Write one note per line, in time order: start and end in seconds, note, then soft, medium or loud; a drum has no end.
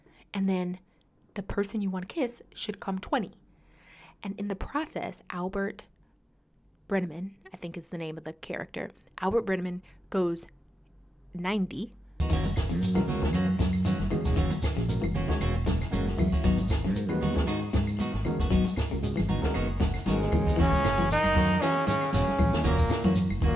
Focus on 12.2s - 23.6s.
12.21 12.33 B3 soft
12.21 12.32 D#4 medium
12.21 12.32 F#4 medium
12.30 12.72 F#1 medium
12.30 12.52 D#3 loud
12.30 12.46 E3 medium
12.30 12.46 A#3 loud
12.30 12.46 C#4 medium
12.30 12.45 F#4 loud
12.30 kick medium
12.30 closed hi-hat medium
12.30 high conga soft
12.30 shekere medium
12.45 muted clean electric guitar stroke soft
12.45 high conga medium
12.45 shekere medium
12.56 kick medium
12.56 snare medium
12.56 closed hi-hat soft
12.56 claves medium
12.56 shekere medium
12.69 12.97 F#2 medium
12.69 12.92 C#3 medium
12.69 closed hi-hat soft
12.69 shekere soft
12.81 12.87 F#4 medium
12.81 12.87 A#4 medium
12.81 muted clean electric guitar stroke soft
12.81 closed hi-hat medium
12.81 shekere medium
12.94 13.33 C#2 medium
12.94 13.18 E3 medium
12.94 13.29 G#3 medium
12.94 13.29 C#4 medium
12.94 13.29 F#4 medium
12.94 13.29 A#4 loud
12.94 muted clean electric guitar stroke soft
12.94 snare soft
12.94 high conga medium
12.94 claves medium
13.07 13.23 E3 medium
13.07 13.23 A#3 medium
13.07 13.23 C#4 medium
13.07 13.22 F#4 medium
13.07 snare soft
13.07 open hi-hat medium
13.07 low conga medium
13.07 shekere soft
13.22 13.44 D#3 medium
13.22 muted clean electric guitar stroke soft
13.22 kick medium
13.22 snare medium
13.22 closed hi-hat soft
13.33 13.54 F#2 medium
13.33 13.48 E3 medium
13.33 13.48 A#3 medium
13.33 13.47 C#4 medium
13.33 13.47 F#4 medium
13.33 closed hi-hat medium
13.33 claves medium
13.33 shekere medium
13.48 muted clean electric guitar stroke soft
13.59 13.91 F#2 medium
13.59 13.81 C#3 medium
13.59 muted clean electric guitar stroke soft
13.59 kick medium
13.59 snare medium
13.59 closed hi-hat soft
13.59 high conga medium
13.59 shekere medium
13.73 closed hi-hat soft
13.73 claves medium
13.73 shekere soft
13.85 14.07 D#3 medium
13.85 14.00 E3 medium
13.85 13.99 A#3 medium
13.85 13.99 C#4 medium
13.85 13.98 F#4 medium
13.85 snare soft
13.85 closed hi-hat medium
13.85 high conga medium
13.85 shekere medium
13.99 14.09 F#1 medium
13.99 muted clean electric guitar stroke soft
13.99 snare soft
13.99 closed hi-hat soft
13.99 high conga medium
14.10 14.33 E3 medium
14.10 14.33 G#3 medium
14.10 14.33 C#4 medium
14.10 14.34 F#4 medium
14.10 14.34 G#4 medium
14.10 muted clean electric guitar stroke soft
14.10 closed hi-hat soft
14.10 low conga medium
14.10 claves medium
14.10 shekere soft
14.25 14.35 E1 medium
14.25 14.36 A#3 soft
14.25 14.36 C#4 soft
14.25 14.36 F#4 medium
14.25 kick medium
14.25 snare soft
14.25 closed hi-hat soft
14.25 shekere medium
14.36 14.49 F#1 medium
14.36 14.58 D#3 loud
14.36 14.52 E3 medium
14.36 14.52 A#3 medium
14.36 14.51 C#4 medium
14.36 14.51 F#4 medium
14.36 kick medium
14.36 closed hi-hat medium
14.36 shekere medium
14.51 muted clean electric guitar stroke soft
14.51 closed hi-hat soft
14.51 high conga medium
14.51 low conga medium
14.51 shekere medium
14.62 muted fingered electric bass stroke soft
14.62 kick medium
14.62 snare medium
14.62 closed hi-hat soft
14.62 claves medium
14.62 shekere medium
14.76 14.97 A#1 medium
14.76 14.99 C#3 medium
14.76 14.81 F#4 medium
14.76 14.82 G#4 loud
14.76 snare soft
14.76 closed hi-hat soft
14.76 shekere soft
14.89 15.03 G#3 medium
14.89 15.03 C#4 medium
14.89 15.03 F#4 medium
14.89 15.03 A#4 medium
14.89 muted clean electric guitar stroke soft
14.89 closed hi-hat medium
14.89 high conga soft
14.89 shekere medium
15.02 15.24 F#1 medium
15.02 15.24 E3 medium
15.02 muted clean electric guitar stroke soft
15.02 high conga medium
15.02 claves medium
15.15 15.29 E3 medium
15.15 15.29 A#3 medium
15.15 15.29 C#4 medium
15.15 15.28 F#4 medium
15.15 closed hi-hat medium
15.15 low conga medium
15.15 shekere soft
15.28 15.50 D#3 medium
15.28 15.50 G#3 medium
15.28 15.50 C#4 medium
15.28 15.50 F#4 medium
15.28 15.51 C#5 loud
15.28 muted clean electric guitar stroke soft
15.28 kick medium
15.28 snare medium
15.28 closed hi-hat soft
15.40 15.81 E1 loud
15.40 15.56 E3 medium
15.40 15.56 A#3 medium
15.40 15.55 C#4 medium
15.40 15.55 F#4 medium
15.40 closed hi-hat medium
15.40 claves medium
15.40 shekere medium
15.55 muted clean electric guitar stroke soft
15.55 closed hi-hat soft
15.66 15.88 C#3 medium
15.66 15.91 G#5 medium
15.66 muted clean electric guitar stroke soft
15.66 kick medium
15.66 snare medium
15.66 closed hi-hat medium
15.66 high conga medium
15.66 shekere medium
15.81 snare soft
15.81 closed hi-hat soft
15.81 claves medium
15.81 shekere soft
15.91 16.13 F#1 medium
15.91 16.07 E3 medium
15.91 16.27 G#3 medium
15.91 16.06 A#3 medium
15.91 16.27 C#4 medium
15.91 16.06 C#4 medium
15.91 16.27 F#4 medium
15.91 16.06 F#4 medium
15.91 16.27 A#4 medium
15.91 16.16 F#5 medium
15.91 closed hi-hat medium
15.91 high conga medium
15.91 shekere medium
16.07 muted clean electric guitar stroke soft
16.07 snare soft
16.07 closed hi-hat soft
16.07 high conga medium
16.17 16.30 F#2 medium
16.17 16.40 E3 medium
16.17 16.42 E5 medium
16.17 muted clean electric guitar stroke soft
16.17 kick medium
16.17 open hi-hat medium
16.17 low conga medium
16.17 claves medium
16.17 shekere soft
16.32 16.44 A#3 soft
16.32 16.44 C#4 medium
16.32 16.44 F#4 medium
16.32 muted fingered electric bass stroke soft
16.32 kick medium
16.32 shekere medium
16.44 16.88 G#1 medium
16.44 16.59 D#3 medium
16.44 16.66 F#3 loud
16.44 16.58 B3 loud
16.44 16.58 D#4 medium
16.44 16.58 F#4 medium
16.44 kick medium
16.44 closed hi-hat medium
16.44 shekere medium
16.57 muted clean electric guitar stroke soft
16.57 high conga medium
16.57 shekere medium
16.69 kick medium
16.69 snare medium
16.69 closed hi-hat soft
16.69 claves medium
16.69 shekere medium
16.83 17.11 G#2 medium
16.83 17.06 C#3 medium
16.83 snare soft
16.83 closed hi-hat soft
16.83 shekere soft
16.95 17.01 F#4 medium
16.95 17.01 A#4 medium
16.95 muted clean electric guitar stroke soft
16.95 closed hi-hat medium
16.95 high conga soft
16.95 shekere medium
17.08 17.48 D#2 medium
17.08 17.31 E3 medium
17.08 17.43 G#3 loud
17.08 17.43 C#4 medium
17.08 17.43 F#4 medium
17.08 17.43 B4 loud
17.08 muted clean electric guitar stroke soft
17.08 high conga medium
17.08 claves medium
17.21 17.36 D#3 medium
17.21 17.35 B3 medium
17.21 17.35 D#4 medium
17.21 17.34 F#4 medium
17.21 open hi-hat medium
17.21 high conga medium
17.21 low conga medium
17.21 shekere soft
17.35 muted clean electric guitar stroke soft
17.35 kick medium
17.35 snare medium
17.35 closed hi-hat soft
17.47 17.68 G#2 medium
17.47 17.62 D#3 medium
17.47 17.60 D#4 medium
17.47 17.60 F#4 medium
17.47 muted clean electric guitar stroke medium
17.47 snare soft
17.47 closed hi-hat medium
17.47 claves medium
17.47 shekere medium
17.61 muted clean electric guitar stroke soft
17.73 18.05 G#2 medium
17.73 17.95 C#3 medium
17.73 muted clean electric guitar stroke soft
17.73 kick medium
17.73 snare medium
17.73 closed hi-hat soft
17.73 high conga medium
17.73 shekere medium
17.87 closed hi-hat soft
17.87 claves medium
17.87 shekere soft
17.99 18.14 D#3 medium
17.99 18.13 B3 medium
17.99 18.13 D#4 medium
17.99 18.12 F#4 medium
17.99 muted clean electric guitar stroke medium
17.99 closed hi-hat medium
17.99 high conga medium
17.99 shekere medium
18.13 18.23 G#1 medium
18.13 muted clean electric guitar stroke soft
18.13 snare soft
18.13 closed hi-hat soft
18.25 18.47 E3 medium
18.25 18.47 G#3 medium
18.25 18.47 C#4 medium
18.25 18.47 F#4 medium
18.25 18.47 A#4 medium
18.25 muted clean electric guitar stroke soft
18.25 closed hi-hat soft
18.25 low conga medium
18.25 claves medium
18.25 shekere soft
18.39 18.49 F#1 medium
18.39 18.50 B3 soft
18.39 18.50 F#4 medium
18.39 kick medium
18.39 snare soft
18.39 closed hi-hat soft
18.39 shekere medium
18.50 18.62 G#1 medium
18.50 18.72 F#3 loud
18.50 18.65 B3 medium
18.50 18.65 D#4 loud
18.50 18.64 F#4 medium
18.50 muted clean electric guitar stroke medium
18.50 kick medium
18.50 closed hi-hat medium
18.50 high conga soft
18.50 shekere medium
18.65 muted clean electric guitar stroke soft
18.65 closed hi-hat soft
18.65 high conga medium
18.65 shekere medium
18.76 muted fingered electric bass stroke soft
18.76 kick medium
18.76 snare medium
18.76 closed hi-hat soft
18.76 claves medium
18.76 shekere medium
18.91 19.13 C#2 medium
18.91 19.13 C#3 medium
18.91 18.96 F#4 medium
18.91 18.96 A#4 loud
18.91 closed hi-hat soft
18.91 shekere soft
19.03 19.17 G#3 medium
19.03 19.17 C#4 medium
19.03 19.17 F#4 medium
19.03 19.18 G#4 medium
19.03 muted clean electric guitar stroke soft
19.03 closed hi-hat medium
19.03 high conga soft
19.03 shekere medium
19.16 19.39 G#1 medium
19.16 19.38 E3 medium
19.16 muted clean electric guitar stroke soft
19.16 snare soft
19.16 high conga medium
19.16 claves medium
19.28 19.43 D#3 medium
19.28 19.42 B3 medium
19.28 19.41 D#4 medium
19.28 19.41 F#4 medium
19.28 19.53 A#5 medium
19.28 closed hi-hat medium
19.28 high conga medium
19.28 low conga medium
19.28 shekere soft
19.42 19.64 D#3 medium
19.42 19.64 G#3 medium
19.42 19.64 C#4 medium
19.42 19.64 F#4 medium
19.42 19.65 A#4 loud
19.42 muted clean electric guitar stroke soft
19.42 kick medium
19.42 snare medium
19.42 closed hi-hat soft
19.54 19.96 F#1 loud
19.54 19.69 D#3 medium
19.54 19.68 B3 medium
19.54 19.68 D#4 medium
19.54 19.68 F#4 medium
19.54 19.79 G#5 medium
19.54 closed hi-hat medium
19.54 high conga soft
19.54 claves medium
19.54 shekere medium
19.69 muted clean electric guitar stroke soft
19.69 closed hi-hat soft
19.80 20.02 C#3 medium
19.80 20.04 F#5 medium
19.80 muted clean electric guitar stroke soft
19.80 kick medium
19.80 snare medium
19.80 closed hi-hat medium
19.80 high conga medium
19.80 shekere medium
19.94 snare soft
19.94 closed hi-hat soft
19.94 claves medium
19.94 shekere soft
20.06 20.27 G#1 medium
20.06 20.21 D#3 medium
20.06 20.28 D#3 medium
20.06 20.41 G#3 medium
20.06 20.56 G#3 medium
20.06 20.20 B3 medium
20.06 20.41 C#4 medium
20.06 20.20 D#4 medium
20.06 20.41 F#4 medium
20.06 20.20 F#4 medium
20.06 20.41 A#4 medium
20.06 20.31 D#5 medium
20.06 snare soft
20.06 closed hi-hat medium
20.06 high conga loud
20.06 shekere medium
20.10 20.57 G#2 medium
20.15 high conga medium
20.21 muted clean electric guitar stroke soft
20.21 snare soft
20.21 closed hi-hat soft
20.21 low conga medium
20.32 20.44 G#2 medium
20.32 20.54 E3 medium
20.32 20.57 C#5 medium
20.32 muted clean electric guitar stroke soft
20.32 kick medium
20.32 open hi-hat medium
20.32 low conga loud
20.32 claves medium
20.32 shekere soft
20.42 low conga medium
20.46 20.58 B3 soft
20.46 20.58 D#4 medium
20.46 muted clean electric guitar stroke medium
20.46 muted fingered electric bass stroke soft
20.46 kick medium
20.46 low conga medium
20.46 shekere medium
20.56 20.70 F#1 medium
20.56 20.78 E3 loud
20.56 20.73 E3 medium
20.56 20.72 A#3 medium
20.56 20.71 C#4 medium
20.56 20.71 F#4 medium
20.56 kick medium
20.56 snare soft
20.56 closed hi-hat medium
20.56 high conga soft
20.56 low conga medium
20.61 21.08 C#3 loud
20.61 21.08 C#4 loud
20.61 shekere medium
20.72 20.82 C#2 loud
20.72 muted clean electric guitar stroke soft
20.72 kick medium
20.72 shekere medium
20.83 21.15 F#1 medium
20.83 20.95 C#3 medium
20.83 muted clean electric guitar stroke soft
20.83 snare medium
20.83 closed hi-hat medium
20.83 claves medium
20.83 shekere loud
20.98 21.20 E3 medium
20.98 21.08 A#3 soft
20.98 21.08 C#4 medium
20.98 21.08 F#4 medium
20.98 closed hi-hat soft
20.98 high conga loud
20.98 shekere soft
21.09 21.65 D#3 loud
21.09 21.64 D#4 loud
21.09 muted clean electric guitar stroke soft
21.09 closed hi-hat medium
21.09 shekere medium
21.24 21.33 F#1 medium
21.24 high conga medium
21.24 claves medium
21.35 21.56 F#2 loud
21.35 21.57 D#3 medium
21.35 21.50 E3 medium
21.35 21.49 A#3 medium
21.35 21.49 C#4 medium
21.35 21.48 F#4 medium
21.35 kick medium
21.35 open hi-hat medium
21.35 low conga medium
21.35 shekere soft
21.50 muted clean electric guitar stroke soft
21.50 snare soft
21.50 closed hi-hat soft
21.61 21.88 C#3 medium
21.61 21.76 E3 medium
21.61 21.83 E3 medium
21.61 21.75 A#3 medium
21.61 21.87 C#4 loud
21.61 21.75 C#4 medium
21.61 21.75 F#4 medium
21.61 snare soft
21.61 closed hi-hat medium
21.61 high conga soft
21.61 claves medium
21.61 shekere medium
21.76 muted clean electric guitar stroke soft
21.87 22.12 C#3 medium
21.87 22.08 D#3 medium
21.87 22.11 C#4 medium
21.87 muted clean electric guitar stroke soft
21.87 snare soft
21.87 closed hi-hat medium
21.87 high conga loud
21.87 shekere medium
22.01 snare soft
22.01 claves medium
22.01 shekere soft
22.12 22.24 E1 medium
22.12 22.61 C#3 medium
22.12 22.27 E3 medium
22.12 22.26 A#3 medium
22.12 22.26 C#4 medium
22.12 22.61 C#4 medium
22.12 22.26 F#4 medium
22.12 snare soft
22.12 closed hi-hat medium
22.12 high conga medium
22.12 shekere loud
22.27 muted clean electric guitar stroke soft
22.27 muted fingered electric bass stroke soft
22.27 snare soft
22.27 high conga medium
22.38 22.50 A#1 medium
22.38 22.60 E3 medium
22.38 muted clean electric guitar stroke soft
22.38 kick medium
22.38 closed hi-hat soft
22.38 high conga medium
22.38 claves medium
22.38 shekere soft
22.53 22.62 D#2 medium
22.53 snare medium
22.53 closed hi-hat medium
22.53 shekere medium
22.64 22.84 E1 medium
22.64 23.14 A#2 medium
22.64 22.78 E3 medium
22.64 22.77 A#3 medium
22.64 23.13 A#3 loud
22.64 22.77 C#4 medium
22.64 22.77 F#4 medium
22.64 muted clean electric guitar stroke loud
22.64 kick medium
22.64 snare soft
22.64 closed hi-hat medium
22.64 high conga soft
22.64 low conga medium
22.64 shekere medium
22.78 muted clean electric guitar stroke soft
22.78 kick medium
22.78 shekere medium
22.89 23.02 C#3 medium
22.89 muted clean electric guitar stroke soft
22.89 snare medium
22.89 closed hi-hat soft
22.89 claves medium
22.89 shekere medium
23.04 23.24 F#2 medium
23.04 23.26 E3 medium
23.04 23.15 A#3 soft
23.04 23.16 C#4 medium
23.04 23.16 F#4 medium
23.04 snare soft
23.04 closed hi-hat medium
23.04 high conga loud
23.04 shekere soft
23.15 muted clean electric guitar stroke soft
23.15 closed hi-hat medium
23.15 high conga soft
23.15 shekere loud
23.29 23.39 F#1 medium
23.29 high conga medium
23.29 claves medium
23.41 23.56 F#1 medium
23.41 23.56 D#3 medium
23.41 23.56 E3 medium
23.41 23.56 A#3 medium
23.41 23.55 F#4 medium
23.41 kick medium
23.41 open hi-hat medium
23.41 low conga medium
23.41 shekere soft
23.46 23.56 A#2 medium
23.46 23.56 A#3 medium